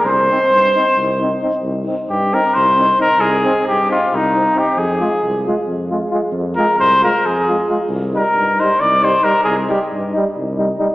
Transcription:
X:1
M:7/8
L:1/8
Q:1/4=134
K:Cm
V:1 name="Flugelhorn"
c6 z | z6 z | z6 z | z6 z |
z6 z | z6 z | z6 z |]
V:2 name="Trumpet"
c6 z | z2 G B c2 B | A2 G F E2 G | A3 z4 |
z B c B A2 z | z B2 c d c B | A G z4 z |]
V:3 name="Euphonium"
z E z E z E E | z E z E z E E | z E z E z E E | z F z F z F F |
z F z F z F F | z E z E z E E | z E z E z E E |]
V:4 name="Trombone" clef=bass
z C z C z C C | z C z C z C C | z C z C z C C | z A, z A, z A, A, |
z A, z A, z A, A, | z G, z G, z G, G, | z G, z G, z G, G, |]
V:5 name="Tuba" clef=bass
C,,2 G,,2 C,,3 | C,,2 G,,2 C,,3 | C,,2 G,,2 C,,3 | F,,2 C,,2 F,,3 |
F,,2 C,,2 F,,3 | C,,2 G,,2 C,,3 | C,,2 G,,2 C,,3 |]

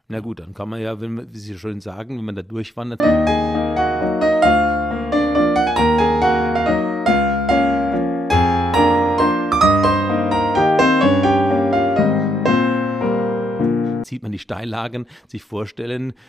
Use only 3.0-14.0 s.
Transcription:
X:1
M:3/4
L:1/16
Q:1/4=133
K:Ebm
V:1 name="Grand piano"
[Ee]2 [Aa]4 [Gg]4 [Ee]2 | [Ff]6 [=D=d]2 [Dd]2 g a | [Bb]2 [Aa]2 [Gg]3 f [Ee]4 | [Ff]4 [Ff]4 z4 |
[K:Gphr] [Aa]4 [Bb]4 [cc']3 d' | [ee']2 [cc']4 [Bb]2 [Gg]2 [Cc]2 | [_D_d]2 [Gg]4 [Ff]2 [Ee]4 | [Cc]4 [B,B]6 z2 |]
V:2 name="Grand piano"
E,,4 [B,E]4 [G,B,E]4 | =D,,4 B,4 [F,B,]4 | E,,4 B,4 [G,B,]4 | D,,4 [B,D]4 [F,B,D]4 |
[K:Gphr] F,,4 [B,D]4 [F,B,D]4 | G,,4 [B,E]4 [E,B,E]4 | G,,4 [B,_D]4 [A,,E,G,C]4 | B,,4 G,4 [B,,D,F,B,]4 |]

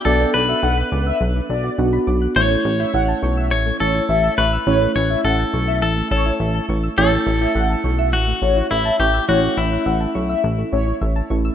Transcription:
X:1
M:4/4
L:1/16
Q:1/4=104
K:Amix
V:1 name="Analog polysynth"
d z2 e f z2 e z2 d2 z4 | c z2 e f z2 e z2 c2 e3 z | c z2 e f z2 e z2 c2 z4 | c z2 e f z2 e z2 c2 e3 z |
c z2 e f z2 e z2 c2 z4 |]
V:2 name="Synth arpeggio sound"
F, B, D F f b d' f' F, B, D F f b d' f' | E, A, C E e a c' e' E, A, C E e a c' e' | E, A, C E e a c' e' E, A, C E e a c' e' | E, A, C E e a c' e' E, A, C E e a c' e' |
E, A, C E e a c' e' E, A, C E e a c' e' |]
V:3 name="Clean electric guitar"
A2 B8 z6 | c8 c2 A4 B2- | B2 c2 A4 A2 A4 z2 | A8 F4 E2 G2 |
F2 E8 z6 |]
V:4 name="Synth keys"
[B,DA]12 [B,DF]4 | [A,CE]16 | [A,CE]16 | [A,CE]16 |
[A,CE]12- [A,CE]2 [A,CE]2 |]
V:5 name="Analog synth bass" clef=bass
B,,,2 B,,,2 B,,,2 C,,2 B,,,2 B,,,2 B,,,2 B,,,2 | A,,,2 A,,,2 A,,,2 B,,,2 A,,,2 A,,,2 A,,,2 A,,,2 | A,,,2 A,,,2 A,,,2 B,,,2 A,,,2 A,,,2 A,,,2 A,,,2 | A,,,2 A,,,2 A,,,2 B,,,2 A,,,2 A,,,2 A,,,2 A,,,2 |
A,,,2 A,,,2 A,,,2 B,,,2 A,,,2 A,,,2 A,,,2 A,,,2 |]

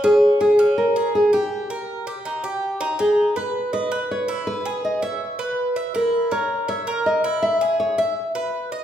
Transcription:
X:1
M:4/4
L:1/8
Q:1/4=162
K:G#m
V:1 name="Nylon-string guitar"
G2 G2 A2 G =G- | =G6 z2 | G2 B2 B2 c2 | B2 d c3 z2 |
A2 c2 c2 d2 | e2 c e3 z2 |]
V:2 name="Cuban tres"
C2 G C2 G2 =G- | =G A2 G D G2 D | D2 B2 d B2 E- | E G2 e2 B2 e |
E2 A2 e A2 E- | E G2 e2 B2 d |]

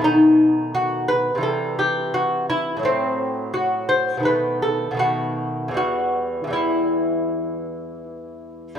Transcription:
X:1
M:4/4
L:1/8
Q:1/4=82
K:Em
V:1 name="Lute"
^D2 F B A G F E | C2 F c B A F2 | F2 E4 z2 |]
V:2 name="Lute" clef=bass
[B,,^D,A,]4 [C,E,G,]4 | [A,,F,A,]4 [B,,^D,A,]2 [B,,D,A,]2 | [E,,E,G,]2 [E,,E,G,]6 |]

